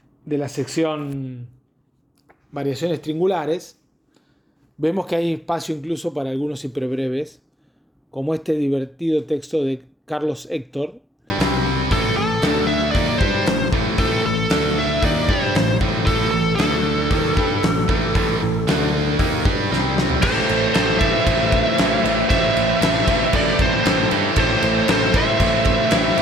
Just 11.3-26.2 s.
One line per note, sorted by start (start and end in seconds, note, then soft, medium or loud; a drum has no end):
11.39 11.87 C2 medium
11.39 11.90 C3 medium
11.39 11.91 G3 medium
11.39 11.91 C4 loud
11.39 snare loud
11.39 open hi-hat medium
11.91 12.15 A1 medium
11.91 12.16 A2 medium
11.91 12.16 E3 loud
11.91 12.17 A3 loud
11.91 12.16 A4 medium
11.91 kick loud
11.91 open hi-hat soft
12.17 12.41 A1 medium
12.17 12.38 A2 medium
12.17 12.38 E3 medium
12.17 12.65 A4 medium
12.42 12.91 D2 medium
12.42 12.94 D3 medium
12.42 12.94 A3 medium
12.42 12.94 D4 loud
12.42 snare loud
12.42 open hi-hat medium
12.67 12.91 E5 loud
12.91 13.19 D#2 medium
12.91 13.20 D#3 medium
12.91 13.17 D5 loud
12.91 kick loud
12.91 open hi-hat medium
12.95 13.20 A#3 loud
12.95 13.20 D#4 loud
13.18 13.45 G2 medium
13.18 13.46 G3 loud
13.18 13.46 D4 medium
13.18 13.46 G4 medium
13.18 13.67 C5 medium
13.18 kick loud
13.46 13.71 A1 medium
13.46 13.68 A2 medium
13.46 13.68 E3 medium
13.46 snare loud
13.46 open hi-hat medium
13.72 13.97 A1 loud
13.72 13.96 A2 medium
13.72 13.97 E3 medium
13.72 13.98 A3 loud
13.72 kick loud
13.98 14.23 A1 medium
13.98 14.23 A2 medium
13.98 14.24 E3 medium
13.98 14.24 A3 medium
13.98 14.23 A4 medium
13.98 kick medium
13.98 open hi-hat medium
14.24 14.49 A1 medium
14.24 14.45 A2 medium
14.24 14.45 E3 medium
14.24 14.79 A4 medium
14.50 14.99 D2 medium
14.50 15.02 D3 medium
14.50 15.02 A3 loud
14.50 15.03 D4 medium
14.50 snare loud
14.50 open hi-hat medium
14.79 15.04 E5 loud
15.02 15.27 D#2 medium
15.02 15.28 D#3 loud
15.02 15.28 A#3 loud
15.02 15.28 D#4 medium
15.02 15.30 D5 medium
15.02 kick loud
15.02 open hi-hat medium
15.29 15.53 G2 medium
15.29 15.54 G3 medium
15.29 15.54 D4 loud
15.29 15.54 G4 loud
15.29 15.77 C5 medium
15.29 kick loud
15.55 15.79 A1 medium
15.55 15.76 A2 medium
15.55 15.76 E3 medium
15.55 snare loud
15.55 open hi-hat medium
15.81 16.05 A1 medium
15.81 16.05 A2 loud
15.81 16.06 E3 loud
15.81 16.06 A3 loud
15.81 kick loud
16.06 16.31 A1 loud
16.06 16.31 A2 medium
16.06 16.32 E3 medium
16.06 16.32 A3 loud
16.06 16.30 A4 loud
16.06 kick loud
16.06 open hi-hat medium
16.31 16.57 A1 medium
16.31 16.54 A2 medium
16.31 16.54 E3 medium
16.31 16.54 A4 medium
16.56 17.07 D2 medium
16.56 17.10 D3 medium
16.56 19.65 A4 medium
16.56 open hi-hat medium
16.60 17.11 A3 medium
16.60 17.11 D4 loud
16.60 snare loud
17.11 17.35 D#2 medium
17.11 17.36 D#3 loud
17.11 17.36 A#3 loud
17.11 17.37 D#4 loud
17.11 kick loud
17.11 open hi-hat medium
17.37 17.61 G2 medium
17.37 17.62 G3 medium
17.37 17.63 D4 loud
17.37 17.63 G4 loud
17.37 kick loud
17.63 17.87 A1 medium
17.63 17.84 A2 medium
17.63 17.84 E3 medium
17.63 snare loud
17.63 open hi-hat medium
17.89 18.13 A1 loud
17.89 18.14 A2 medium
17.89 18.14 E3 medium
17.89 18.15 A3 loud
17.89 kick loud
18.15 18.39 A1 medium
18.15 18.40 A2 medium
18.15 18.40 E3 medium
18.15 18.41 A3 loud
18.15 kick loud
18.15 open hi-hat soft
18.41 18.66 A1 medium
18.41 18.62 A2 medium
18.41 18.62 E3 medium
18.67 19.15 D2 medium
18.67 19.18 D3 medium
18.67 19.18 A3 medium
18.67 19.19 D4 medium
18.67 snare loud
18.67 open hi-hat medium
19.19 19.43 D#2 medium
19.19 19.44 D#3 medium
19.19 19.44 A#3 medium
19.19 19.44 D#4 loud
19.19 kick loud
19.19 open hi-hat medium
19.45 19.69 G2 medium
19.45 19.70 G3 loud
19.45 19.70 D4 loud
19.45 19.71 G4 loud
19.45 kick loud
19.71 20.19 C2 medium
19.71 20.22 C3 medium
19.71 20.22 G3 medium
19.71 20.23 C4 loud
19.71 snare medium
19.98 snare loud
20.10 floor tom medium
20.22 20.41 A1 medium
20.22 20.74 A2 loud
20.22 20.75 E3 medium
20.22 20.75 A3 loud
20.22 20.75 C4 loud
20.22 20.76 E4 loud
20.22 20.71 A4 medium
20.22 20.73 C5 loud
20.22 kick loud
20.22 crash loud
20.22 crash medium
20.49 20.68 A1 loud
20.49 crash medium
20.74 21.12 A1 medium
20.74 21.00 A2 medium
20.74 21.01 E3 medium
20.74 21.01 A3 loud
20.74 21.01 C4 medium
20.74 21.01 E4 medium
20.74 20.99 A4 medium
20.74 20.98 C5 medium
20.74 snare loud
20.74 crash medium
20.99 21.26 A2 medium
20.99 21.27 E3 medium
20.99 21.27 A3 medium
20.99 21.26 C4 medium
20.99 21.27 E4 loud
20.99 22.27 C5 loud
20.99 22.28 E5 loud
20.99 kick loud
20.99 crash medium
21.26 21.63 A1 medium
21.26 21.78 A2 medium
21.26 21.78 E3 loud
21.26 21.79 A3 loud
21.26 21.78 C4 loud
21.26 21.79 E4 loud
21.26 kick medium
21.26 crash medium
21.52 kick medium
21.52 crash medium
21.78 21.97 A1 medium
21.78 22.05 A2 medium
21.78 22.06 E3 medium
21.78 22.06 A3 loud
21.78 22.04 C4 medium
21.78 22.04 E4 medium
21.78 snare loud
21.78 crash medium
22.04 22.22 A1 loud
22.04 22.31 A2 medium
22.04 22.31 E3 medium
22.04 22.32 A3 medium
22.04 22.30 C4 medium
22.04 22.30 E4 medium
22.04 crash medium
22.29 22.49 A1 medium
22.29 22.82 A2 medium
22.29 22.83 E3 medium
22.29 22.84 A3 loud
22.29 22.82 C4 loud
22.29 22.82 E4 loud
22.29 23.29 C5 medium
22.29 23.35 E5 loud
22.29 kick loud
22.29 crash medium
22.56 22.74 A1 medium
22.56 crash medium
22.81 23.00 A1 medium
22.81 23.08 A2 medium
22.81 23.08 E3 medium
22.81 23.09 A3 medium
22.81 23.08 C4 medium
22.81 23.09 E4 medium
22.81 snare loud
22.81 crash loud
23.08 23.26 A1 medium
23.08 23.34 A2 medium
23.08 23.34 E3 medium
23.08 23.35 A3 loud
23.08 23.33 C4 medium
23.08 23.33 E4 loud
23.08 kick loud
23.08 crash medium
23.33 23.52 A1 loud
23.33 23.86 A2 loud
23.33 23.86 E3 loud
23.33 23.87 A3 loud
23.33 23.85 C4 medium
23.33 23.86 E4 loud
23.33 23.58 A4 medium
23.33 23.61 D5 medium
23.33 kick loud
23.33 crash medium
23.59 23.77 A1 medium
23.59 24.08 A4 medium
23.59 24.09 C5 medium
23.59 kick medium
23.59 crash medium
23.86 24.04 A1 medium
23.86 24.11 A2 medium
23.86 24.12 E3 loud
23.86 24.12 A3 medium
23.86 24.11 C4 medium
23.86 24.12 E4 medium
23.86 snare loud
23.86 crash medium
24.11 24.30 G2 loud
24.11 24.36 A2 medium
24.11 24.37 E3 medium
24.11 24.38 A3 medium
24.11 24.37 C4 loud
24.11 24.37 E4 medium
24.11 crash medium
24.36 24.55 A1 medium
24.36 24.87 A2 loud
24.36 24.89 E3 loud
24.36 24.89 A3 loud
24.36 24.87 C4 loud
24.36 24.88 E4 loud
24.36 24.86 A4 medium
24.36 24.90 C5 loud
24.36 kick loud
24.36 crash medium
24.62 24.81 A1 medium
24.62 crash medium
24.87 25.25 A1 medium
24.87 25.13 A2 medium
24.87 25.14 E3 medium
24.87 25.15 A3 loud
24.87 25.13 C4 medium
24.87 25.14 E4 medium
24.87 snare loud
24.87 crash medium
24.91 25.14 A4 medium
24.91 25.17 C5 loud
25.14 25.38 A2 medium
25.14 25.39 E3 medium
25.14 25.40 A3 medium
25.14 25.39 C4 loud
25.14 25.39 E4 loud
25.14 26.21 C5 loud
25.14 26.21 E5 loud
25.14 kick loud
25.14 crash medium
25.39 25.77 A1 loud
25.39 25.90 A2 loud
25.39 25.91 E3 loud
25.39 25.92 A3 loud
25.39 25.90 C4 loud
25.39 25.90 E4 loud
25.39 kick medium
25.39 crash medium
25.65 kick medium
25.65 crash medium
25.91 26.10 A1 medium
25.91 26.16 A2 medium
25.91 26.17 E3 medium
25.91 26.17 A3 loud
25.91 26.16 C4 medium
25.91 26.17 E4 loud
25.91 snare loud
25.91 crash medium
26.17 26.21 A1 loud
26.17 26.21 A2 medium
26.17 26.21 E3 loud
26.17 26.21 A3 medium
26.17 26.21 A3 loud
26.17 26.21 C4 medium
26.17 26.21 E4 medium
26.17 crash medium